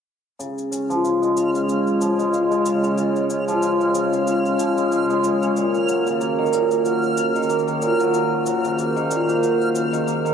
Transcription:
0.39 C#3 G#3 F4 C#5 F6, shaker
0.58 shaker
0.71 C#4, shaker
0.90 F3, shaker
1.04 F4, shaker
1.22 G#3, shaker
1.36 C#3, shaker
1.54 F4, shaker
1.68 C#4, shaker
1.87 shaker
2.01 F3, shaker
2.18 G#3, shaker
2.33 F4, shaker
2.51 G#3, shaker
2.65 C#3, shaker
2.83 C#4, shaker
2.97 C#3, shaker
3.16 shaker
3.30 C#4, shaker
3.48 F3, shaker
3.62 F4, shaker
3.80 G#3, shaker
3.95 C#3, shaker
4.13 F4, shaker
4.27 C#4, shaker
4.46 shaker
4.59 F3, shaker
4.77 G#3, shaker
4.92 F4, shaker
5.10 G#3, shaker
5.24 C#3, shaker
5.42 C#4, shaker
5.55 A#2 D#3 A#3 F#4, shaker
5.74 shaker
5.89 F#3, shaker
6.07 C#3, shaker
6.20 A#3, shaker
6.39 D#3
6.46 shaker
6.53 A#2, shaker
6.71 A#3, shaker
6.85 F#3, shaker
7.03 shaker
7.17 C#3, shaker
7.35 D#3, shaker
7.43 shaker
7.49 A#3, shaker
7.59 shaker
7.67 D#3, shaker
7.82 A#2, shaker
8.00 F#3, shaker
8.14 A#2 C5, shaker
8.46 F#3, shaker
8.64 C#3, shaker
8.78 A#3, shaker
8.96 D#3, shaker
9.11 A#2, shaker
9.29 A#3, shaker
9.43 F#3, shaker
9.61 shaker
9.75 C#3, shaker
9.93 D#3, shaker
10.07 A#3, shaker
10.25 D#3, shaker

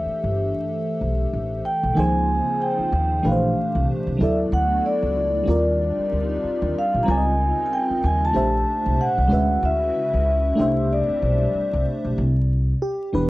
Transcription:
Already playing: E3 A3 D4 G4 A4 E5
0.06 muted upright bass stroke
0.24 G1
1.01 B1
1.33 A1
1.65 G5
1.83 B1
1.93 C#3 D#3 A#3 C4 D#4 F4
1.97 C#2 F3 G#4 C5 G#5
2.62 G5
2.79 muted upright bass stroke
2.93 D#2
3.23 A#1 A#2 E3 A3 D4 G4 B4
3.27 F5
3.32 C5
3.75 C2
4.07 C2
4.17 D2 F#3 A3 B3 D4 E4 F#4
4.21 A4 D5 E5
4.52 D2 F#5
4.86 D5
5.03 C#2
5.43 G3 C4 D4 D#4 F4 G4
5.47 D#2 A#4 D5
5.98 muted upright bass stroke
6.12 D2
6.44 muted upright bass stroke
6.62 D#2
6.78 F5
6.94 A#1
7.03 G3 C4 A#5
7.08 C#2 C#3 C4 D#4 F4 A#4 D5 G#5
7.17 D#5
7.66 G#5
7.73 G5
7.90 muted upright bass stroke
8.04 D#2 G#5
8.25 A5
8.33 A#1 A#2 A3 D4 G4 C5 E5
8.86 C2
9.01 F#5
9.18 C2
9.27 D2 C#3 G#3 C#4 E4 F#4
9.32 B4 E5
9.63 D2 E5
10.14 C#2
10.55 G3 A3 C4 D4 G4
10.59 C2 C5 E5
10.93 D5
11.10 muted upright bass stroke
11.22 B1
11.55 muted upright bass stroke
11.73 C2
12.05 B1
12.18 C2
12.82 G4
13.13 E1 E3 B3 D4 B4

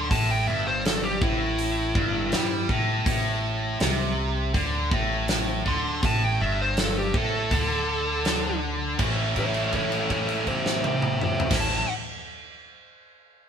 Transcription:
Already playing: D3 C6
0.11 A1 A2 A5, kick, open hi-hat
0.31 G5
0.47 G1 G2 E5
0.67 C5
0.86 A4, snare, open hi-hat
1.03 G4
1.21 A1 A2 E4, kick
1.59 open hi-hat
1.95 G1 G2, kick
2.32 G2 G3, snare, open hi-hat
2.69 A1 A2, kick
3.06 A1 A2, kick, open hi-hat
3.80 C2 C3, snare, open hi-hat
4.54 D2 D3, kick, open hi-hat
4.91 A1 A2, kick
5.28 snare, open hi-hat
5.65 D2 D3 C6, kick
6.03 A1 A2 A5, kick, open hi-hat
6.24 G5
6.40 G1 G2 E5
6.62 C5
6.77 A4, snare, open hi-hat
6.98 G4
7.14 A1 A2 A4, kick
7.51 D2 D3, kick, open hi-hat
8.25 snare, open hi-hat
8.98 A1 A2 E3 A3 C#4, kick, crash
9.02 E4
9.36 A4 C#5, kick, crash
9.54 crash
9.73 A4 C#5, kick, crash
9.92 crash
10.10 A4 C#5, kick, crash
10.29 crash
10.47 C5 E5, kick, crash
10.66 snare
10.84 C5 E5, high tom
11.02 mid tom
11.21 C5 E5, mid tom
11.40 floor tom
11.49 A1 A2 E3 A3 C#4, kick, snare, crash
11.54 E4
11.60 A5

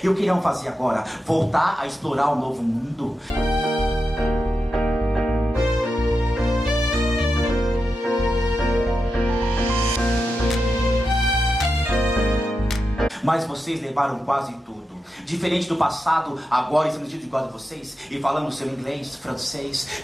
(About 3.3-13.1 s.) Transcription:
3.34 D#1 D#3 A#3 D#4 G4 A#4 G5
3.63 A#3 D#4 G4 A#4
3.78 D#1
3.90 D#1
4.17 D#1 A#3 D#4 F#4 A#4
4.25 G4
4.45 D#1
4.72 D#1 A#3 D#4 G4 A#4
5.00 G1
5.15 A#3 D#4 G4 A#4
5.28 A1
5.55 A#1 A#2 A#3 D4 F4 A#4 C5
5.83 A#3 D4 F4 A#4
5.98 A#1
6.10 A#1
6.37 A#1 A#3 D4 F4 A#4 C5
6.65 A#1 D5
6.92 A#1 A#3 D4 F4 A#4 D#5
7.20 D2 D5
7.36 A#3 D4 F4 A#4
7.48 F1 A#3 C4 F4 A#4 C5
7.76 A#4
8.04 A#3 C4 F4 C5
8.19 F1
8.31 F1
8.58 F1 A#3 C4 F4 A#4 D5
8.75 D#5
8.85 F1 F5, reverse cymbal
9.13 F1 A#3 C4 F4 A#4
9.29 A5
9.41 F1 A#5
9.57 A#3 C4 F4 A#4
9.68 A1 C6
9.96 A#1 A#2 A#3 C4 F4 A#4 C5, downlifter
10.39 A#1 A#3 C4 F4 A#4 C5
10.51 A#1 C5, clap
10.78 A#1
11.06 A#1 G5
11.33 A#1
11.60 D2 F5, clap
11.88 G1 A#3 C4 F4 A#4 C5 D#5
12.15 G#1 G#2 A#3 C4 D#4 G#4 A#4
12.58 G#1
12.70 G#1, clap
12.98 G#1 A#3 C4 D#4 G#4 A#4 D5

